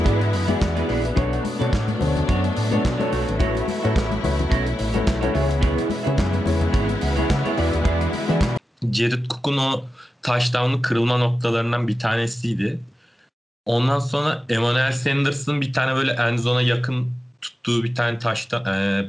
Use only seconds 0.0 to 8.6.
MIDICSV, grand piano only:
0, 0, Header, 1, 2, 480
1, 0, Start_track
1, 0, Tempo, 556586
1, 1010, Time_signature, 4, 2, 24, 8
1, 7395, End_track
2, 0, Start_track
2, 0, Title_t, "Grand piano"
2, 0, Program_c, 0, 0
2, 0, Control_c, 0, 64, 127
2, 0, Note_on_c, 0, 52, 74
2, 0, Note_on_c, 0, 59, 76
2, 0, Note_on_c, 0, 66, 79
2, 0, Note_on_c, 0, 68, 78
2, 0, Note_on_c, 0, 74, 81
2, 192, Note_off_c, 0, 52, 0
2, 196, Note_off_c, 0, 59, 0
2, 197, Note_off_c, 0, 68, 0
2, 198, Note_off_c, 0, 66, 0
2, 198, Note_off_c, 0, 74, 0
2, 418, Note_on_c, 0, 52, 89
2, 419, Note_on_c, 0, 59, 80
2, 423, Note_on_c, 0, 66, 74
2, 426, Note_on_c, 0, 68, 85
2, 431, Note_on_c, 0, 74, 99
2, 529, Note_off_c, 0, 66, 0
2, 531, Note_off_c, 0, 68, 0
2, 533, Note_off_c, 0, 74, 0
2, 560, Note_off_c, 0, 52, 0
2, 560, Note_off_c, 0, 59, 0
2, 666, Note_on_c, 0, 71, 71
2, 670, Note_on_c, 0, 66, 58
2, 765, Note_off_c, 0, 71, 0
2, 768, Note_off_c, 0, 66, 0
2, 769, Note_on_c, 0, 74, 67
2, 772, Note_on_c, 0, 68, 56
2, 898, Note_off_c, 0, 74, 0
2, 899, Note_off_c, 0, 68, 0
2, 907, Note_on_c, 0, 76, 66
2, 912, Note_on_c, 0, 71, 54
2, 1000, Note_on_c, 0, 47, 85
2, 1004, Note_on_c, 0, 59, 81
2, 1005, Note_on_c, 0, 62, 73
2, 1012, Note_on_c, 0, 69, 69
2, 1013, Note_on_c, 0, 73, 98
2, 1019, Control_c, 0, 64, 0
2, 1134, Note_off_c, 0, 76, 0
2, 1137, Note_off_c, 0, 71, 0
2, 1196, Control_c, 0, 64, 127
2, 1231, Note_off_c, 0, 47, 0
2, 1233, Note_off_c, 0, 59, 0
2, 1234, Note_off_c, 0, 62, 0
2, 1237, Note_off_c, 0, 69, 0
2, 1238, Note_off_c, 0, 73, 0
2, 1372, Note_on_c, 0, 47, 81
2, 1376, Note_on_c, 0, 59, 81
2, 1380, Note_on_c, 0, 62, 73
2, 1381, Note_on_c, 0, 69, 78
2, 1385, Note_on_c, 0, 73, 97
2, 1601, Note_off_c, 0, 47, 0
2, 1603, Note_off_c, 0, 59, 0
2, 1605, Note_off_c, 0, 62, 0
2, 1605, Note_off_c, 0, 69, 0
2, 1608, Note_off_c, 0, 73, 0
2, 1719, Note_on_c, 0, 47, 82
2, 1724, Note_on_c, 0, 59, 74
2, 1726, Note_on_c, 0, 62, 75
2, 1732, Note_on_c, 0, 69, 73
2, 1733, Note_on_c, 0, 72, 81
2, 1788, Note_on_c, 0, 73, 94
2, 1795, Note_off_c, 0, 72, 0
2, 2111, Note_off_c, 0, 47, 0
2, 2114, Note_off_c, 0, 59, 0
2, 2115, Note_off_c, 0, 62, 0
2, 2118, Note_off_c, 0, 69, 0
2, 2146, Note_off_c, 0, 73, 0
2, 2337, Note_on_c, 0, 47, 85
2, 2339, Note_on_c, 0, 59, 81
2, 2343, Note_on_c, 0, 62, 85
2, 2345, Note_on_c, 0, 69, 84
2, 2348, Note_on_c, 0, 74, 85
2, 2480, Note_off_c, 0, 47, 0
2, 2481, Note_off_c, 0, 59, 0
2, 2483, Note_off_c, 0, 62, 0
2, 2484, Note_off_c, 0, 69, 0
2, 2485, Note_off_c, 0, 74, 0
2, 2580, Note_on_c, 0, 47, 84
2, 2584, Note_on_c, 0, 59, 83
2, 2587, Note_on_c, 0, 69, 91
2, 2588, Note_on_c, 0, 62, 79
2, 2592, Note_on_c, 0, 73, 99
2, 2805, Note_off_c, 0, 47, 0
2, 2807, Note_off_c, 0, 59, 0
2, 2809, Note_off_c, 0, 62, 0
2, 2809, Note_off_c, 0, 69, 0
2, 2812, Note_off_c, 0, 73, 0
2, 2926, Note_on_c, 0, 57, 86
2, 2927, Note_on_c, 0, 64, 75
2, 2932, Note_on_c, 0, 66, 77
2, 2935, Note_on_c, 0, 71, 85
2, 2939, Note_on_c, 0, 73, 91
2, 2943, Control_c, 0, 64, 0
2, 3076, Control_c, 0, 64, 127
2, 3155, Note_off_c, 0, 57, 0
2, 3156, Note_off_c, 0, 64, 0
2, 3158, Note_off_c, 0, 66, 0
2, 3160, Note_off_c, 0, 71, 0
2, 3162, Note_off_c, 0, 73, 0
2, 3305, Note_on_c, 0, 57, 91
2, 3305, Note_on_c, 0, 64, 82
2, 3307, Note_on_c, 0, 66, 84
2, 3313, Note_on_c, 0, 71, 86
2, 3316, Note_on_c, 0, 73, 101
2, 3528, Note_off_c, 0, 57, 0
2, 3528, Note_off_c, 0, 64, 0
2, 3529, Note_off_c, 0, 66, 0
2, 3532, Note_off_c, 0, 71, 0
2, 3534, Note_off_c, 0, 73, 0
2, 3650, Note_on_c, 0, 57, 91
2, 3654, Note_on_c, 0, 64, 78
2, 3656, Note_on_c, 0, 66, 79
2, 3659, Note_on_c, 0, 71, 84
2, 3661, Note_on_c, 0, 73, 91
2, 4038, Note_off_c, 0, 57, 0
2, 4040, Note_off_c, 0, 64, 0
2, 4041, Note_off_c, 0, 66, 0
2, 4042, Note_off_c, 0, 71, 0
2, 4043, Note_off_c, 0, 73, 0
2, 4130, Note_on_c, 0, 73, 75
2, 4258, Note_off_c, 0, 73, 0
2, 4259, Note_on_c, 0, 57, 85
2, 4261, Note_on_c, 0, 64, 83
2, 4267, Note_on_c, 0, 66, 75
2, 4269, Note_on_c, 0, 71, 82
2, 4271, Note_on_c, 0, 73, 96
2, 4368, Note_on_c, 0, 76, 69
2, 4401, Note_off_c, 0, 57, 0
2, 4402, Note_off_c, 0, 64, 0
2, 4406, Note_off_c, 0, 66, 0
2, 4406, Note_off_c, 0, 71, 0
2, 4408, Note_off_c, 0, 73, 0
2, 4501, Note_on_c, 0, 57, 88
2, 4506, Note_on_c, 0, 66, 80
2, 4507, Note_on_c, 0, 64, 88
2, 4510, Note_on_c, 0, 71, 83
2, 4513, Note_on_c, 0, 73, 110
2, 4593, Note_off_c, 0, 76, 0
2, 4601, Note_off_c, 0, 64, 0
2, 4607, Note_off_c, 0, 71, 0
2, 4609, Note_off_c, 0, 57, 0
2, 4609, Note_on_c, 0, 49, 81
2, 4612, Note_off_c, 0, 66, 0
2, 4613, Note_on_c, 0, 59, 83
2, 4614, Note_on_c, 0, 64, 77
2, 4615, Note_on_c, 0, 76, 75
2, 4616, Note_off_c, 0, 73, 0
2, 4620, Note_on_c, 0, 68, 82
2, 4620, Note_on_c, 0, 71, 73
2, 4624, Control_c, 0, 64, 0
2, 4678, Note_on_c, 0, 73, 103
2, 4679, Note_off_c, 0, 71, 0
2, 4767, Control_c, 0, 64, 127
2, 4837, Note_off_c, 0, 76, 0
2, 5091, Note_off_c, 0, 49, 0
2, 5093, Note_off_c, 0, 59, 0
2, 5093, Note_off_c, 0, 64, 0
2, 5096, Note_off_c, 0, 68, 0
2, 5126, Note_off_c, 0, 73, 0
2, 5227, Note_on_c, 0, 49, 87
2, 5230, Note_on_c, 0, 59, 82
2, 5233, Note_on_c, 0, 64, 83
2, 5236, Note_on_c, 0, 68, 89
2, 5239, Note_on_c, 0, 73, 102
2, 5449, Note_off_c, 0, 49, 0
2, 5451, Note_off_c, 0, 59, 0
2, 5453, Note_off_c, 0, 64, 0
2, 5454, Note_off_c, 0, 68, 0
2, 5456, Note_off_c, 0, 73, 0
2, 5570, Note_on_c, 0, 49, 77
2, 5575, Note_on_c, 0, 59, 83
2, 5575, Note_on_c, 0, 64, 71
2, 5579, Note_on_c, 0, 68, 75
2, 5581, Note_on_c, 0, 73, 96
2, 5958, Note_off_c, 0, 49, 0
2, 5960, Note_off_c, 0, 59, 0
2, 5960, Note_off_c, 0, 64, 0
2, 5962, Note_off_c, 0, 68, 0
2, 5963, Note_off_c, 0, 73, 0
2, 6061, Note_on_c, 0, 78, 65
2, 6069, Note_on_c, 0, 73, 53
2, 6185, Note_off_c, 0, 78, 0
2, 6187, Note_off_c, 0, 73, 0
2, 6193, Note_on_c, 0, 80, 70
2, 6200, Note_on_c, 0, 73, 69
2, 6290, Note_off_c, 0, 80, 0
2, 6292, Note_off_c, 0, 73, 0
2, 6299, Note_on_c, 0, 78, 75
2, 6305, Note_on_c, 0, 73, 63
2, 6424, Note_off_c, 0, 78, 0
2, 6427, Note_off_c, 0, 73, 0
2, 6433, Note_on_c, 0, 76, 74
2, 6437, Note_on_c, 0, 71, 61
2, 6533, Note_on_c, 0, 52, 96
2, 6533, Note_on_c, 0, 66, 85
2, 6534, Note_on_c, 0, 59, 74
2, 6539, Note_on_c, 0, 68, 75
2, 6540, Note_on_c, 0, 74, 92
2, 6543, Control_c, 0, 64, 0
2, 6658, Note_off_c, 0, 76, 0
2, 6660, Note_off_c, 0, 71, 0
2, 6678, Control_c, 0, 64, 127
2, 7012, Note_off_c, 0, 52, 0
2, 7013, Note_off_c, 0, 59, 0
2, 7013, Note_off_c, 0, 66, 0
2, 7016, Note_off_c, 0, 68, 0
2, 7016, Note_off_c, 0, 74, 0
2, 7139, Note_on_c, 0, 52, 83
2, 7142, Note_on_c, 0, 59, 77
2, 7144, Note_on_c, 0, 66, 79
2, 7150, Note_on_c, 0, 68, 81
2, 7151, Note_on_c, 0, 74, 95
2, 7365, Note_off_c, 0, 52, 0
2, 7367, Note_off_c, 0, 59, 0
2, 7368, Note_off_c, 0, 66, 0
2, 7371, Note_off_c, 0, 68, 0
2, 7371, Note_off_c, 0, 74, 0
2, 7395, End_track
0, 0, End_of_file